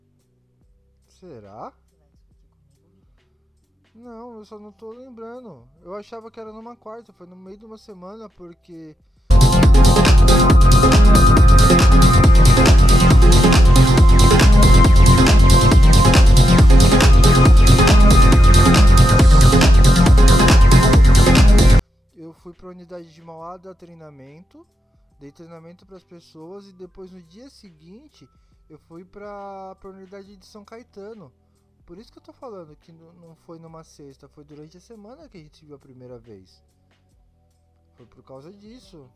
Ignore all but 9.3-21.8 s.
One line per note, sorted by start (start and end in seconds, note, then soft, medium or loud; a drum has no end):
9.30 9.38 F1 medium
9.30 9.36 F2 loud
9.30 19.18 F3 medium
9.30 19.18 C4 medium
9.30 9.44 C6 medium
9.30 closed hi-hat medium
9.30 tambourine soft
9.41 9.50 F1 loud
9.41 9.45 C3 medium
9.41 12.92 D#6 loud
9.41 mid tom medium
9.41 open hi-hat loud
9.41 tambourine medium
9.52 9.60 F1 medium
9.52 9.64 F3 medium
9.52 closed hi-hat medium
9.52 tambourine soft
9.63 9.69 F2 loud
9.63 kick loud
9.63 closed hi-hat medium
9.63 tambourine soft
9.74 9.82 F#1 medium
9.74 9.83 F3 medium
9.74 9.83 C4 medium
9.74 9.83 G#4 loud
9.74 closed hi-hat medium
9.74 tambourine soft
9.85 9.93 F1 loud
9.85 9.91 F#2 medium
9.85 open hi-hat loud
9.85 tambourine medium
9.96 10.04 F1 medium
9.96 10.05 F3 medium
9.96 9.99 G#3 medium
9.96 10.05 C4 medium
9.96 10.05 G#4 loud
9.96 closed hi-hat medium
9.96 tambourine soft
10.06 kick loud
10.06 clap loud
10.06 closed hi-hat medium
10.06 mid tom medium
10.06 tambourine soft
10.18 10.25 F1 medium
10.18 10.23 F2 loud
10.18 closed hi-hat medium
10.28 10.37 F1 loud
10.28 10.52 C3 medium
10.28 10.43 F3 medium
10.28 10.43 C4 medium
10.28 10.43 G#4 medium
10.28 open hi-hat loud
10.28 tambourine medium
10.39 10.47 F1 medium
10.39 closed hi-hat medium
10.39 tambourine soft
10.50 10.56 F2 loud
10.50 kick loud
10.50 closed hi-hat medium
10.50 tambourine soft
10.61 10.69 F1 medium
10.61 10.70 F2 medium
10.61 closed hi-hat medium
10.61 tambourine soft
10.72 10.80 F1 loud
10.72 10.78 F#2 medium
10.72 mid tom loud
10.72 open hi-hat loud
10.72 tambourine medium
10.83 10.91 F1 medium
10.83 10.86 D#2 medium
10.83 10.97 F3 loud
10.83 10.97 C4 medium
10.83 10.97 G#4 loud
10.83 closed hi-hat medium
10.83 tambourine soft
10.93 11.17 G#3 medium
10.93 kick loud
10.93 clap loud
10.93 closed hi-hat medium
10.93 tambourine soft
11.05 11.12 F1 medium
11.05 closed hi-hat medium
11.05 tambourine soft
11.15 11.23 F1 loud
11.15 11.19 F2 loud
11.15 kick medium
11.15 open hi-hat medium
11.15 tambourine medium
11.26 11.34 F1 medium
11.26 11.32 G#2 medium
11.26 closed hi-hat medium
11.26 tambourine soft
11.37 11.46 F2 medium
11.37 kick loud
11.37 closed hi-hat medium
11.37 mid tom loud
11.37 tambourine soft
11.48 11.56 F#1 medium
11.48 11.57 F2 loud
11.48 closed hi-hat medium
11.48 tambourine soft
11.59 11.67 D#1 loud
11.59 11.65 G#2 medium
11.59 open hi-hat loud
11.59 tambourine medium
11.70 11.78 F1 medium
11.70 11.79 F3 medium
11.70 11.82 F3 medium
11.70 11.79 C4 medium
11.70 11.79 G#4 loud
11.70 closed hi-hat medium
11.70 tambourine soft
11.80 11.93 F2 medium
11.80 kick loud
11.80 clap loud
11.80 closed hi-hat medium
11.80 tambourine soft
11.92 11.99 F1 medium
11.92 12.00 F3 medium
11.92 11.95 F3 medium
11.92 12.00 C4 medium
11.92 12.00 G#4 loud
11.92 closed hi-hat medium
11.92 tambourine soft
12.02 12.10 F1 loud
12.02 12.06 F3 medium
12.02 mid tom loud
12.02 open hi-hat loud
12.02 tambourine medium
12.13 12.21 F1 medium
12.13 12.19 F2 loud
12.13 closed hi-hat medium
12.13 tambourine soft
12.24 12.30 F2 loud
12.24 kick loud
12.24 closed hi-hat medium
12.24 ride medium
12.24 tambourine soft
12.35 12.43 F1 medium
12.35 12.44 D#3 medium
12.35 closed hi-hat medium
12.35 tambourine soft
12.45 12.54 F1 medium
12.45 12.52 F#2 medium
12.45 mid tom loud
12.45 open hi-hat loud
12.45 ride medium
12.45 tambourine medium
12.57 12.65 F1 medium
12.57 12.60 G#2 medium
12.57 12.71 F3 medium
12.57 12.71 C4 medium
12.57 12.71 G#4 medium
12.57 closed hi-hat medium
12.57 tambourine soft
12.67 12.71 F2 medium
12.67 kick loud
12.67 clap loud
12.67 closed hi-hat medium
12.67 ride medium
12.67 tambourine soft
12.78 12.86 F1 medium
12.78 12.84 F2 loud
12.78 closed hi-hat medium
12.78 tambourine soft
12.89 12.97 F1 loud
12.89 12.93 C3 medium
12.89 16.40 C6 loud
12.89 open hi-hat medium
12.89 ride medium
12.89 tambourine medium
13.00 13.08 F1 loud
13.00 13.12 F3 medium
13.00 closed hi-hat medium
13.00 tambourine soft
13.10 13.17 F2 loud
13.10 kick loud
13.10 closed hi-hat medium
13.10 mid tom medium
13.10 ride medium
13.10 tambourine soft
13.22 13.30 F#1 medium
13.22 13.31 F3 medium
13.22 13.31 C4 medium
13.22 13.31 G#4 medium
13.22 closed hi-hat medium
13.22 tambourine soft
13.32 13.41 F1 loud
13.32 13.39 F#2 medium
13.32 open hi-hat loud
13.32 ride medium
13.32 tambourine medium
13.44 13.51 F1 medium
13.44 13.52 F3 medium
13.44 13.47 G#3 medium
13.44 13.52 C4 medium
13.44 13.52 G#4 loud
13.44 closed hi-hat medium
13.44 tambourine soft
13.54 kick loud
13.54 clap loud
13.54 closed hi-hat medium
13.54 ride medium
13.54 tambourine soft
13.65 13.73 F1 medium
13.65 13.71 F2 loud
13.65 closed hi-hat medium
13.76 13.84 F1 loud
13.76 13.99 C3 medium
13.76 13.91 F3 medium
13.76 13.91 C4 medium
13.76 13.91 G#4 medium
13.76 mid tom loud
13.76 open hi-hat loud
13.76 ride medium
13.76 tambourine medium
13.87 13.95 F1 medium
13.87 closed hi-hat medium
13.87 tambourine soft
13.97 14.04 F2 loud
13.97 kick loud
13.97 closed hi-hat medium
13.97 ride medium
13.97 tambourine soft
14.09 14.17 F1 medium
14.09 14.18 F2 medium
14.09 closed hi-hat medium
14.09 tambourine soft
14.19 14.28 F1 loud
14.19 14.26 F#2 medium
14.19 open hi-hat loud
14.19 ride medium
14.19 tambourine medium
14.31 14.38 F1 medium
14.31 14.34 D#2 medium
14.31 14.45 F3 loud
14.31 14.45 C4 medium
14.31 14.45 G#4 loud
14.31 closed hi-hat medium
14.31 tambourine soft
14.41 14.64 G#3 loud
14.41 kick loud
14.41 clap loud
14.41 closed hi-hat medium
14.41 mid tom medium
14.41 ride medium
14.41 tambourine soft
14.52 14.60 F1 medium
14.52 closed hi-hat medium
14.52 tambourine soft
14.63 14.71 F1 loud
14.63 14.67 F2 loud
14.63 kick medium
14.63 open hi-hat medium
14.63 ride medium
14.63 tambourine medium
14.74 14.82 F1 medium
14.74 14.80 G#2 medium
14.74 closed hi-hat medium
14.74 tambourine soft
14.84 14.94 F2 medium
14.84 kick loud
14.84 closed hi-hat medium
14.84 ride medium
14.84 tambourine soft
14.96 15.04 F#1 medium
14.96 15.05 F2 loud
14.96 closed hi-hat medium
14.96 tambourine soft
15.06 15.15 F1 loud
15.06 15.16 F2 loud
15.06 mid tom loud
15.06 open hi-hat loud
15.06 ride medium
15.06 tambourine medium
15.18 15.25 F1 loud
15.18 15.21 D#2 medium
15.18 15.26 F3 medium
15.18 15.26 C4 medium
15.18 15.26 G#4 medium
15.18 closed hi-hat medium
15.18 tambourine soft
15.28 15.37 G#3 loud
15.28 kick loud
15.28 clap loud
15.28 closed hi-hat medium
15.28 ride medium
15.28 tambourine soft
15.39 15.47 F1 medium
15.39 15.48 F2 loud
15.39 closed hi-hat medium
15.50 15.58 F1 loud
15.50 15.54 F2 loud
15.50 open hi-hat medium
15.50 ride medium
15.50 tambourine medium
15.61 15.69 F1 medium
15.61 15.67 G#2 medium
15.61 closed hi-hat medium
15.61 tambourine soft
15.71 15.78 F2 loud
15.71 kick loud
15.71 closed hi-hat medium
15.71 mid tom medium
15.71 ride medium
15.71 tambourine soft
15.83 15.91 F1 medium
15.83 15.91 D#3 medium
15.83 closed hi-hat medium
15.83 tambourine soft
15.93 16.02 F1 loud
15.93 16.00 F#2 medium
15.93 open hi-hat loud
15.93 ride medium
15.93 tambourine medium
16.05 16.12 F1 medium
16.05 16.08 G#2 medium
16.05 16.19 F3 medium
16.05 16.19 C4 medium
16.05 16.19 G#4 medium
16.05 closed hi-hat medium
16.05 tambourine soft
16.15 16.19 F2 medium
16.15 kick loud
16.15 clap loud
16.15 closed hi-hat medium
16.15 ride medium
16.15 tambourine soft
16.26 16.34 F1 medium
16.26 16.32 F2 loud
16.26 closed hi-hat medium
16.26 tambourine soft
16.37 16.45 F1 loud
16.37 16.40 C3 medium
16.37 19.88 D#6 medium
16.37 mid tom medium
16.37 open hi-hat medium
16.37 ride medium
16.37 tambourine medium
16.48 16.56 F1 loud
16.48 16.60 F3 medium
16.48 closed hi-hat medium
16.48 tambourine soft
16.58 16.65 F2 loud
16.58 kick loud
16.58 closed hi-hat medium
16.58 ride medium
16.58 tambourine soft
16.70 16.77 F#1 medium
16.70 16.79 F3 medium
16.70 16.79 C4 medium
16.70 16.79 G#4 loud
16.70 closed hi-hat medium
16.70 tambourine soft
16.80 16.89 F1 loud
16.80 16.86 F#2 medium
16.80 open hi-hat loud
16.80 ride medium
16.80 tambourine medium
16.91 16.99 F1 medium
16.91 17.00 F3 medium
16.91 16.95 G#3 medium
16.91 17.00 C4 medium
16.91 17.00 G#4 loud
16.91 closed hi-hat medium
16.91 tambourine soft
17.02 kick loud
17.02 clap loud
17.02 closed hi-hat medium
17.02 mid tom medium
17.02 ride medium
17.02 tambourine soft
17.13 17.21 F1 medium
17.13 17.19 F2 loud
17.13 closed hi-hat medium
17.24 17.32 F1 loud
17.24 17.47 C3 medium
17.24 17.39 F3 medium
17.24 17.39 C4 medium
17.24 17.39 G#4 medium
17.24 open hi-hat medium
17.24 ride medium
17.24 tambourine medium
17.35 17.43 F1 medium
17.35 closed hi-hat medium
17.35 tambourine soft
17.45 17.52 F2 loud
17.45 kick loud
17.45 closed hi-hat medium
17.45 ride medium
17.45 tambourine soft
17.57 17.65 F1 medium
17.57 17.65 F2 medium
17.57 closed hi-hat medium
17.57 tambourine soft
17.67 17.76 F1 loud
17.67 17.73 F#2 medium
17.67 mid tom medium
17.67 open hi-hat loud
17.67 ride medium
17.67 tambourine medium
17.78 17.86 F1 medium
17.78 17.82 D#2 medium
17.78 17.93 F3 medium
17.78 17.93 C4 medium
17.78 17.93 G#4 loud
17.78 closed hi-hat medium
17.78 tambourine soft
17.89 18.12 G#3 loud
17.89 kick loud
17.89 clap loud
17.89 closed hi-hat medium
17.89 ride medium
17.89 tambourine soft
18.00 18.08 F1 medium
18.00 closed hi-hat medium
18.00 tambourine soft
18.10 18.19 F1 loud
18.10 18.14 F2 loud
18.10 kick medium
18.10 open hi-hat medium
18.10 ride medium
18.10 tambourine medium
18.22 18.30 F1 loud
18.22 18.28 G#2 medium
18.22 closed hi-hat medium
18.22 tambourine soft
18.32 18.42 F2 medium
18.32 kick loud
18.32 closed hi-hat medium
18.32 mid tom medium
18.32 ride medium
18.32 tambourine soft
18.44 18.52 F#1 medium
18.44 18.52 F2 loud
18.44 closed hi-hat medium
18.44 tambourine soft
18.54 18.63 F1 loud
18.54 18.63 F2 loud
18.54 open hi-hat loud
18.54 ride medium
18.54 tambourine medium
18.65 18.73 F1 medium
18.65 18.69 D#2 medium
18.65 18.74 F3 medium
18.65 18.74 C4 medium
18.65 18.74 G#4 medium
18.65 closed hi-hat medium
18.65 tambourine soft
18.76 18.85 G#3 loud
18.76 kick loud
18.76 clap loud
18.76 closed hi-hat medium
18.76 ride medium
18.76 tambourine soft
18.87 18.95 F1 medium
18.87 18.96 F2 loud
18.87 closed hi-hat medium
18.87 tambourine soft
18.97 19.06 F1 loud
18.97 19.01 F2 loud
18.97 mid tom medium
18.97 open hi-hat medium
18.97 ride medium
18.97 tambourine medium
19.09 19.17 F1 medium
19.09 19.15 G#2 medium
19.09 closed hi-hat medium
19.09 tambourine soft
19.19 19.26 F2 loud
19.19 21.79 F3 medium
19.19 21.79 C4 medium
19.19 kick loud
19.19 closed hi-hat medium
19.19 ride medium
19.19 tambourine soft
19.19 crash medium
19.31 19.38 F1 medium
19.31 19.39 D#3 medium
19.31 closed hi-hat medium
19.31 tambourine soft
19.41 19.50 F1 loud
19.41 19.47 F#2 medium
19.41 mid tom medium
19.41 open hi-hat loud
19.41 ride medium
19.41 tambourine medium
19.52 19.60 F1 medium
19.52 19.56 G#2 medium
19.52 19.67 F3 medium
19.52 19.67 C4 medium
19.52 19.67 G#4 medium
19.52 closed hi-hat medium
19.52 tambourine soft
19.63 19.67 F2 medium
19.63 kick loud
19.63 clap loud
19.63 closed hi-hat medium
19.63 ride medium
19.63 tambourine soft
19.74 19.82 F1 medium
19.74 19.80 F2 loud
19.74 closed hi-hat medium
19.74 tambourine soft
19.84 19.93 F1 loud
19.84 19.88 C3 medium
19.84 21.22 C6 medium
19.84 open hi-hat medium
19.84 ride medium
19.84 tambourine medium
19.96 20.04 F1 loud
19.96 20.08 F3 medium
19.96 closed hi-hat medium
19.96 tambourine soft
20.06 20.13 F2 loud
20.06 kick loud
20.06 closed hi-hat medium
20.06 mid tom medium
20.06 ride medium
20.06 tambourine soft
20.18 20.25 F#1 medium
20.18 20.26 F3 medium
20.18 20.26 C4 medium
20.18 20.26 G#4 loud
20.18 closed hi-hat medium
20.18 tambourine soft
20.28 20.37 F1 loud
20.28 20.34 F#2 medium
20.28 open hi-hat loud
20.28 ride medium
20.28 tambourine medium
20.39 20.47 F1 medium
20.39 20.48 F3 medium
20.39 20.43 G#3 medium
20.39 20.48 C4 medium
20.39 20.48 G#4 loud
20.39 closed hi-hat medium
20.39 tambourine soft
20.50 kick loud
20.50 clap loud
20.50 closed hi-hat medium
20.50 ride medium
20.50 tambourine soft
20.61 20.69 F1 medium
20.61 20.67 F2 loud
20.61 closed hi-hat medium
20.71 20.80 F1 loud
20.71 20.95 C3 medium
20.71 20.86 F3 medium
20.71 20.86 C4 medium
20.71 20.87 G#4 medium
20.71 mid tom medium
20.71 open hi-hat medium
20.71 ride medium
20.71 tambourine medium
20.83 20.91 F1 medium
20.83 closed hi-hat medium
20.83 tambourine soft
20.93 20.99 F2 loud
20.93 kick loud
20.93 closed hi-hat medium
20.93 ride medium
20.93 tambourine soft
21.05 21.12 F1 medium
21.05 21.13 F2 medium
21.05 21.79 A#5 medium
21.05 closed hi-hat medium
21.05 tambourine soft
21.15 21.23 F1 medium
21.15 21.21 F#2 medium
21.15 open hi-hat loud
21.15 ride medium
21.15 tambourine medium
21.26 21.34 F1 loud
21.26 21.30 D#2 medium
21.26 21.41 F3 loud
21.26 21.41 C4 medium
21.26 21.41 G#4 loud
21.26 closed hi-hat medium
21.26 tambourine soft
21.37 21.60 G#3 loud
21.37 kick loud
21.37 clap loud
21.37 closed hi-hat medium
21.37 mid tom medium
21.37 ride medium
21.37 tambourine soft
21.48 21.56 F1 medium
21.48 closed hi-hat medium
21.48 tambourine soft
21.58 21.67 F1 loud
21.58 21.62 F2 loud
21.58 kick medium
21.58 open hi-hat medium
21.58 ride medium
21.58 tambourine medium
21.70 21.78 F1 loud
21.70 21.76 G#2 medium
21.70 closed hi-hat medium
21.70 tambourine soft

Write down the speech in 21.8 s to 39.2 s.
eu fui pra unidade de Mauá dar treinamento, dei treinamento pras pessoas e depois no dia seguinte eu fui pra, pra unidade de São Caetano. Por isso que eu tô falando que não não foi numa sexta, foi durante a semana que a gente se viu a primeira vez. Foi por causa disso.